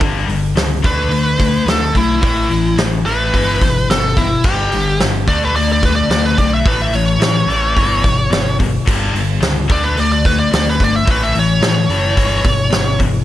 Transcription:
0.00 G1 G2 D3 G3, kick, open hi-hat
0.27 G1 G2 D3, open hi-hat
0.56 C#2 G2 D3, snare, open hi-hat
0.82 D2 D3 A3 D4 B4, kick, open hi-hat
1.09 D2 D3 A3, open hi-hat
1.39 D3 A3, kick, open hi-hat
1.66 D2 D3 A3 A4, snare, open hi-hat
1.93 B1 D3 A3, kick, open hi-hat
1.97 E4
2.21 A1 A2 E3 A3 E4, kick, open hi-hat
2.50 A1 A2 E3, open hi-hat
2.77 A1 A2 E3, snare, open hi-hat
3.06 A1 A2 E3 A3 B4, open hi-hat
3.33 G1 E2 B2 E3, kick, open hi-hat
3.61 G1 E2 B2, kick, open hi-hat
3.90 G1 E2 B2 A4, snare, open hi-hat
4.17 E2 B2 E4, kick, open hi-hat
4.44 G1 G2 D3 G3 G4, kick, crash
4.72 G1 G2 D3, open hi-hat
5.00 G1 G2 D3, snare, open hi-hat
5.27 D2 D3 A3 D4 D5, kick, open hi-hat
5.45 B4
5.54 D2 D3 A3 D5, open hi-hat
5.72 D5
5.83 D3 A3 B4, kick, open hi-hat
5.96 D5
6.10 D2 D3 A3 D5, snare, open hi-hat
6.26 B4
6.38 B1 D3 A3 D5, kick, open hi-hat
6.54 E5
6.65 A1 A2 E3 A3 B4, kick, open hi-hat
6.82 E5
6.91 A1 A2 E3 C#5, open hi-hat
7.19 A1 A2 E3, snare, open hi-hat
7.48 A1 A2 E3 A3, open hi-hat
7.76 G1 E2 B2 E3, kick, open hi-hat
8.04 G1 E2 B2, kick, open hi-hat
8.30 G1 E2 B2, snare, open hi-hat
8.59 E2 B2, kick, open hi-hat
8.86 G1 G2 D3 G3, kick, crash
9.14 G1 G2 D3, open hi-hat
9.40 C#2 G2 D3, snare, open hi-hat
9.68 D2 D3 A3 D4 D5, kick, open hi-hat
9.84 B4
9.96 D2 D3 A3 D5, open hi-hat
10.12 D5
10.25 D3 A3 B4, kick, open hi-hat
10.39 D5
10.51 D2 D3 A3 D5, snare, open hi-hat
10.70 B4
10.80 G1 D3 A3 D5, kick, open hi-hat
10.96 E5
11.05 A1 A2 E3 A3, kick, open hi-hat
11.11 B4
11.23 E5
11.34 A1 A2 E3, open hi-hat
11.39 C#5
11.61 A1 A2 E3, snare, open hi-hat
11.90 F#1 A2 E3 A3, open hi-hat
12.16 G1 E2 B2 E3, kick, open hi-hat
12.42 G1 E2 B2, kick, open hi-hat
12.70 G1 E2 B2, snare, open hi-hat
12.99 E2 B2, kick, open hi-hat

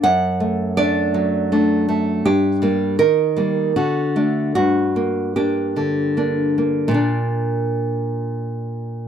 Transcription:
0.04 F#2 F#5
0.40 A3
0.77 A3 D4 D5
1.14 F#3
1.52 A3 D4
1.89 A3
2.25 G2 G4
2.62 G3 A#3
2.99 D#3 A#4
3.37 G3 A#3
3.76 D3 F#4
4.16 A3 D4
4.55 G2 F#4
4.96 A#3
5.36 A#3 D4 G4
5.76 D3
6.17 A#3 D4
6.58 A#3
6.88 A#2 A#3
6.94 D4

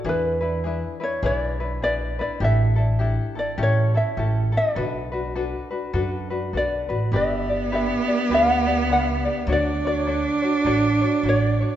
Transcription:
0.04 E2 D4 E4 G#4 B4
0.09 B4
0.41 D4 E4 B4
0.64 D4 E4 G#4 B4
1.00 D4 E4 B4 C#5
1.23 B1 D4 E4 G#4 B4 C#5
1.37 D5
1.60 D4 E4 B4
1.81 A#1 D4 E4 G#4 B4 D5
2.19 D4 E4 B4 D5
2.40 A1 D4 E4 G4 A4
2.44 E5
2.76 D4 E4 A4
2.99 D4 E4 G4 A4
3.35 D4 E4 A4 D5
3.58 A1 C#4 E4 G4 A4
3.63 C#5
3.94 C#4 E4 A4 E5
4.17 A1 C#4 E4 G4 A4
4.52 C#4 E4 A4
4.57 D5
4.75 B1 D4 F#4 A4 B4
5.12 D4 F#4 B4
5.35 D4 F#4 A4 B4
5.71 D4 F#4 B4
5.93 F#2 D4 F#4 A4 B4
6.30 D4 F#4 B4
6.53 B1 D4 F#4 A4 B4
6.57 D5
6.89 A1 D4 F#4 B4
7.12 G1 B3 D4 G4 B4 D5
7.16 E5
7.49 D4 G4 D5
7.72 D4 G4 B4 D5 E5
8.08 D4 G4 D5
8.29 D2 D4 G4 B4 D5
8.34 F#5
8.67 D4 G4 D5
8.88 C#2 D4 G4 B4 D5
8.93 E5
9.25 D4 G4 D5
9.47 D2 D4 F#4 A4 C#5
9.52 D5
9.85 D4 F#4 C#5
10.07 D4 F#4 A4 C#5
10.42 D4 F#4 C#5
10.65 A1 D4 F#4 A4 C#5
11.02 D4 F#4 C#5
11.23 A1 D4 F#4 A4 C#5
11.29 D5
11.61 D4 F#4 C#5

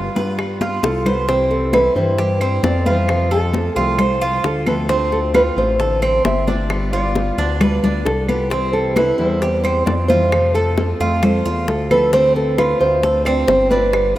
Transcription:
Already playing: G3 B3 F4
0.15 G2 B3 F4 B4, high bongo, high conga
0.38 G3 B3 F4, high bongo, high conga, claves
0.61 F4, high bongo, high conga
0.83 C2 A4, muted steel-string acoustic guitar stroke, high bongo, high conga
1.05 B3 F4 B4 C5, low bongo, low conga, claves
1.28 C3 E3 G3 C4 E4 C5, high bongo, high conga
1.51 A4, high bongo, high conga
1.72 E3 G3 C4 E4 B4, high bongo, high conga, claves
1.95 G2 E3 G3 C4 E4 C5, high conga
2.17 E3 G3 C4 E4 G4, high bongo, high conga
2.41 C4 C5, high bongo, high conga, claves
2.63 F2 D5, muted steel-string acoustic guitar stroke, high bongo, low bongo, high conga
2.85 E3 G3 C4 E4 F4 C5, high bongo, high conga
3.07 C3 F3 A3 C4 F4, high bongo, high conga, claves
3.31 A4, high conga
3.53 F3 A3 C4 F4, high bongo, high conga
3.75 C2 F3 A3 C4 F4 G4, high bongo, high conga
3.98 F3 A3 C4 F4 C5, high bongo, high conga, low conga, claves
4.21 F4, high bongo, high conga
4.43 D2 A4, muted steel-string acoustic guitar stroke, high bongo, low bongo, high conga
4.66 F3 A3 C4 F4 A4 B4, high bongo, high conga, claves
4.88 D3 A3 C4 F4 C5, high bongo, high conga
5.12 A4, high bongo, high conga
5.34 D3 A3 C4 F4 B4, high bongo, high conga, claves
5.56 A1 A3 C4 F4 C5, high conga
5.79 D3 A3 C4 F4 A4, high bongo, high conga
6.02 C4 C5, high bongo, high conga, claves
6.25 G1 E5, muted steel-string acoustic guitar stroke, high bongo, low bongo, high conga
6.47 A3 C4 D4 F4 D5, high bongo, high conga
6.69 G3 B3 F4, high bongo, high conga, claves
6.93 F4 D5, high conga
7.15 G3 B3 F4, high bongo, high conga
7.38 D2 B3 D4 F4, high bongo, high conga
7.61 G3 B3 F4 B4, high bongo, high conga, low conga, claves
7.83 D2 D4, high bongo, high conga, low conga
8.05 C2 A4, muted steel-string acoustic guitar stroke, high bongo, low bongo, high conga
8.28 B3 F4 G4 B4, high bongo, high conga, claves
8.50 C3 E3 G3 C4 E4 C5, high bongo, high conga
8.73 A4, high bongo, high conga
8.96 E3 G3 C4 E4 B4, high bongo, high conga, claves
9.18 E2 E3 G3 C4 E4 C5, high conga
9.42 E3 G3 C4 E4 G4, high bongo, high conga
9.63 C4 C5, high bongo, high conga, claves
9.86 F2 D5, muted steel-string acoustic guitar stroke, high bongo, low bongo, high conga
10.08 E3 G3 C4 E4 F4 C5, high bongo, high conga
10.32 C3 F3 A3 C4 F4, high bongo, high conga, claves
10.54 A4, high conga
10.77 F3 A3 C4 F4, high bongo, high conga
11.00 F2 F3 A3 C4 F4, high bongo, high conga
11.22 F3 A3 C4 F4 C5, high bongo, high conga, low conga, claves
11.45 E2 F4, high bongo, high conga
11.68 D2 A4, muted steel-string acoustic guitar stroke, high bongo, low bongo, high conga
11.90 F3 A3 C4 F4 A4 B4, high bongo, high conga, claves
12.12 D3 A3 C4 F4 C5, high bongo, high conga
12.36 A4, high bongo, high conga
12.57 D3 A3 C4 F4 B4, high bongo, high conga, claves
12.80 D2 A3 C4 F4 C5, high conga
13.02 D3 A3 C4 F4 A4, high bongo, high conga
13.25 C4 D5, high bongo, high conga, claves
13.47 G1 C5, muted steel-string acoustic guitar stroke, high bongo, low bongo, high conga
13.70 A3 C4 D4 F4 B4, high bongo, high conga
13.93 G3 B3 F4, high bongo, high conga, claves
14.16 B4

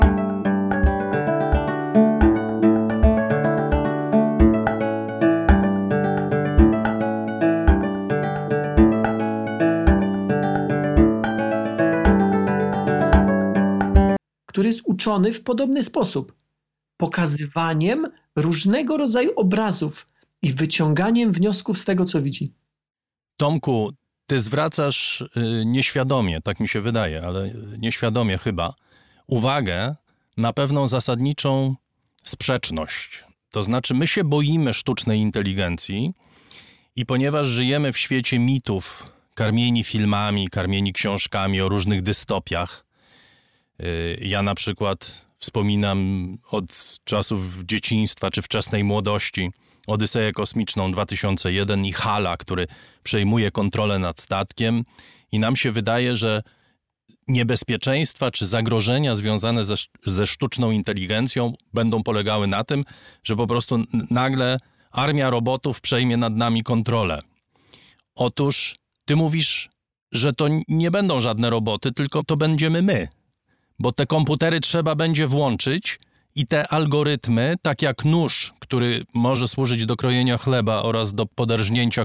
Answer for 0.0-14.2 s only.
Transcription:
Already playing: A3 D4 E4 G4
0.02 G2, calabash thump, calabash click
0.17 E5
0.30 calabash click
0.45 G2 D5
0.71 C#5, calabash click
0.83 G3, calabash thump
1.00 B4
1.12 D3, calabash click
1.26 E4, calabash click
1.40 G4
1.52 D4, calabash thump, calabash click
1.67 F#4
1.95 A3
2.21 A2, calabash thump, calabash click
2.35 F#5, calabash click
2.49 calabash click
2.62 A2 E5
2.76 calabash click
2.90 D5, calabash click
3.03 A3, calabash thump, calabash click
3.17 C#5, calabash click
3.30 D3, calabash click
3.44 E4, calabash click
3.57 G4, calabash click
3.72 D4, calabash thump, calabash click
3.85 F#4
4.12 A3, calabash click
4.39 A2, calabash thump
4.54 E5
4.67 E5, calabash click
4.80 C#4 F#5
5.08 F#5
5.21 E3 D5
5.49 G2 D5, calabash thump, calabash click
5.63 D5, calabash click
5.76 calabash click
5.91 D3
6.04 G4
6.17 calabash click
6.31 D3
6.45 D5
6.58 A2, calabash thump
6.72 E5
6.85 E5, calabash click
7.00 C#4 F#5
7.28 F#5
7.41 E3 D5
7.68 G2, calabash thump, calabash click
7.81 D5, calabash click
7.95 calabash click
8.10 D3
8.23 G4
8.36 calabash click
8.50 D3
8.64 D5
8.77 A2, calabash thump
8.92 E5
9.04 E5, calabash click
9.19 C#4 F#5
9.47 F#5
9.60 E3 D5
9.87 G2 D5, calabash thump, calabash click
10.01 D5, calabash click
10.14 calabash click
10.29 D3
10.43 G4
10.55 calabash click
10.70 D3
10.84 D5
10.96 A2, calabash thump
11.24 G5, calabash click
11.38 C#4 F#5, calabash click
11.51 E5
11.65 D5
11.78 E3 C#5
11.92 B4, calabash click
12.05 G2 A4, calabash thump, calabash click
12.20 G4
12.32 A4, calabash click
12.47 D3 B4
12.60 A4
12.73 G4, calabash click
12.87 D3 F#4
13.00 E4, calabash click
13.13 G2, calabash thump, calabash click
13.28 C#5
13.41 calabash click
13.55 G2 D5
13.81 calabash click
13.95 G3, calabash thump
14.09 D5

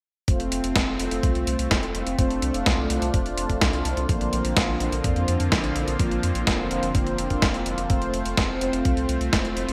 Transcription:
0.28 F1 A3 C4 F4 C5, kick, closed hi-hat
0.40 F1, closed hi-hat
0.52 F1, closed hi-hat
0.64 F1, closed hi-hat
0.76 F1, kick, snare, closed hi-hat
0.88 F1
0.99 F1 A3 C4 F4 C5, closed hi-hat
1.11 F1, closed hi-hat
1.23 C2, kick, closed hi-hat
1.35 C2, closed hi-hat
1.47 C2, closed hi-hat
1.59 C2, closed hi-hat
1.71 F1, kick, snare, closed hi-hat
1.83 F1, closed hi-hat
1.95 F1, closed hi-hat
2.07 F1, closed hi-hat
2.18 F1 A3 C4 D4 F4 C5, kick, closed hi-hat
2.31 F1, closed hi-hat
2.42 C2, closed hi-hat
2.54 F1, closed hi-hat
2.66 C2, kick, snare, closed hi-hat
2.78 C2
2.90 C2 A3 C4 F4 C5, closed hi-hat
3.02 C2, closed hi-hat
3.14 F1, kick, closed hi-hat
3.26 F1, closed hi-hat
3.38 F1, closed hi-hat
3.50 F1, kick, closed hi-hat
3.61 C2, kick, snare, closed hi-hat
3.73 C2, closed hi-hat
3.85 C2, closed hi-hat
3.97 C2, closed hi-hat
4.09 A#1 D3 F3 A#3 C4 D4 F4 C5, kick, closed hi-hat
4.21 A#1, closed hi-hat
4.33 A#1, closed hi-hat
4.45 A#1, closed hi-hat
4.57 A#1, kick, snare, closed hi-hat
4.69 A#1
4.80 A#1 A#3 D4 F4 C5, closed hi-hat
4.92 A#1, closed hi-hat
5.04 F2, kick, closed hi-hat
5.16 F2, closed hi-hat
5.28 F2, closed hi-hat
5.40 F2, closed hi-hat
5.52 A#1, kick, snare, closed hi-hat
5.64 A#1, closed hi-hat
5.76 A#1, closed hi-hat
5.88 A#1, closed hi-hat
5.99 A#1 A#3 D4 F4 C5, kick, closed hi-hat
6.11 A#1, closed hi-hat
6.23 F2, closed hi-hat
6.35 A#1, closed hi-hat
6.47 F1, kick, snare, closed hi-hat
6.59 F1
6.71 F1 A#3 D4 F4 C5, closed hi-hat
6.83 F1, closed hi-hat
6.95 F1, kick, closed hi-hat
7.07 F1, closed hi-hat
7.18 F1, closed hi-hat
7.30 F1 A#3 D4 F4 C5, kick, closed hi-hat
7.42 F1, kick, snare, closed hi-hat
7.54 F1, closed hi-hat
7.66 F1, closed hi-hat
7.78 F1, closed hi-hat
7.90 F1 A3 C4 F4 C5, kick, closed hi-hat
8.02 F1, closed hi-hat
8.14 F1, closed hi-hat
8.26 F1, closed hi-hat
8.37 F1, kick, snare, closed hi-hat
8.49 F1
8.61 F1 A3 C4 F4 C5, closed hi-hat
8.73 F1, closed hi-hat
8.85 C2, kick, closed hi-hat
8.97 C2, closed hi-hat
9.09 C2, closed hi-hat
9.21 C2, closed hi-hat
9.33 F1, kick, snare, closed hi-hat
9.45 F1, closed hi-hat
9.57 F1, closed hi-hat
9.69 F1, closed hi-hat

